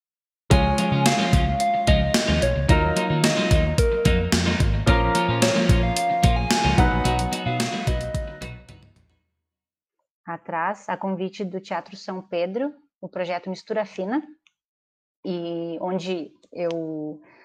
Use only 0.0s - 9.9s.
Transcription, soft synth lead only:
0, 0, Header, 1, 2, 480
1, 0, Start_track
1, 0, Tempo, 545455
1, 448, Time_signature, 4, 2, 24, 8
1, 8683, End_track
2, 0, Start_track
2, 0, Title_t, "Soft synth lead"
2, 0, Program_c, 0, 80
2, 454, Note_on_c, 0, 80, 115
2, 937, Note_on_c, 0, 77, 104
2, 950, Note_off_c, 0, 80, 0
2, 1409, Note_off_c, 0, 77, 0
2, 1415, Note_on_c, 0, 77, 97
2, 1653, Note_on_c, 0, 75, 100
2, 1667, Note_off_c, 0, 77, 0
2, 2136, Note_on_c, 0, 73, 90
2, 2149, Note_off_c, 0, 75, 0
2, 2373, Note_on_c, 0, 75, 96
2, 2386, Note_off_c, 0, 73, 0
2, 2850, Note_off_c, 0, 75, 0
2, 2855, Note_on_c, 0, 75, 99
2, 3334, Note_on_c, 0, 70, 81
2, 3347, Note_off_c, 0, 75, 0
2, 4051, Note_off_c, 0, 70, 0
2, 4773, Note_on_c, 0, 73, 89
2, 5132, Note_on_c, 0, 77, 97
2, 5145, Note_off_c, 0, 73, 0
2, 5245, Note_off_c, 0, 77, 0
2, 5250, Note_on_c, 0, 77, 95
2, 5600, Note_on_c, 0, 80, 110
2, 5613, Note_off_c, 0, 77, 0
2, 5970, Note_on_c, 0, 78, 112
2, 5984, Note_off_c, 0, 80, 0
2, 6569, Note_on_c, 0, 77, 92
2, 6582, Note_off_c, 0, 78, 0
2, 6931, Note_on_c, 0, 75, 90
2, 6945, Note_off_c, 0, 77, 0
2, 7890, Note_off_c, 0, 75, 0
2, 8683, End_track
0, 0, End_of_file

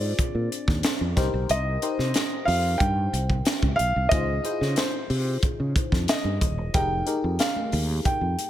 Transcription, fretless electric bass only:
0, 0, Header, 1, 3, 480
1, 0, Start_track
1, 0, Tempo, 655738
1, 1094, Time_signature, 4, 2, 24, 8
1, 6220, End_track
2, 0, Start_track
2, 0, Title_t, "Fretless electric bass"
2, 0, Program_c, 0, 35
2, 0, Note_on_c, 0, 44, 92
2, 89, Note_off_c, 0, 44, 0
2, 254, Note_on_c, 0, 46, 73
2, 351, Note_off_c, 0, 46, 0
2, 496, Note_on_c, 0, 39, 83
2, 593, Note_off_c, 0, 39, 0
2, 738, Note_on_c, 0, 41, 79
2, 834, Note_off_c, 0, 41, 0
2, 855, Note_on_c, 0, 36, 76
2, 952, Note_off_c, 0, 36, 0
2, 978, Note_on_c, 0, 35, 84
2, 1074, Note_off_c, 0, 35, 0
2, 1096, Note_on_c, 0, 36, 102
2, 1290, Note_off_c, 0, 36, 0
2, 1456, Note_on_c, 0, 48, 89
2, 1553, Note_off_c, 0, 48, 0
2, 1813, Note_on_c, 0, 41, 98
2, 2009, Note_off_c, 0, 41, 0
2, 2054, Note_on_c, 0, 43, 92
2, 2249, Note_off_c, 0, 43, 0
2, 2293, Note_on_c, 0, 36, 90
2, 2488, Note_off_c, 0, 36, 0
2, 2654, Note_on_c, 0, 37, 80
2, 2752, Note_off_c, 0, 37, 0
2, 2778, Note_on_c, 0, 35, 68
2, 2874, Note_off_c, 0, 35, 0
2, 2900, Note_on_c, 0, 36, 85
2, 2995, Note_off_c, 0, 36, 0
2, 3010, Note_on_c, 0, 37, 102
2, 3207, Note_off_c, 0, 37, 0
2, 3375, Note_on_c, 0, 49, 86
2, 3472, Note_off_c, 0, 49, 0
2, 3732, Note_on_c, 0, 48, 93
2, 3928, Note_off_c, 0, 48, 0
2, 4097, Note_on_c, 0, 49, 74
2, 4194, Note_off_c, 0, 49, 0
2, 4334, Note_on_c, 0, 41, 85
2, 4432, Note_off_c, 0, 41, 0
2, 4571, Note_on_c, 0, 43, 83
2, 4670, Note_off_c, 0, 43, 0
2, 4697, Note_on_c, 0, 27, 67
2, 4817, Note_off_c, 0, 27, 0
2, 4817, Note_on_c, 0, 28, 80
2, 4913, Note_off_c, 0, 28, 0
2, 4935, Note_on_c, 0, 29, 95
2, 5130, Note_off_c, 0, 29, 0
2, 5300, Note_on_c, 0, 41, 77
2, 5395, Note_off_c, 0, 41, 0
2, 5658, Note_on_c, 0, 39, 101
2, 5852, Note_off_c, 0, 39, 0
2, 6011, Note_on_c, 0, 41, 73
2, 6110, Note_off_c, 0, 41, 0
2, 6220, End_track
3, 0, Start_track
3, 0, Title_t, "Muted fretless electric bass strokes"
3, 137, Note_on_c, 9, 29, 42
3, 210, Note_off_c, 9, 29, 0
3, 3970, Note_on_c, 9, 29, 44
3, 4043, Note_off_c, 9, 29, 0
3, 5896, Note_on_c, 9, 29, 40
3, 5969, Note_off_c, 9, 29, 0
3, 6220, End_track
0, 0, End_of_file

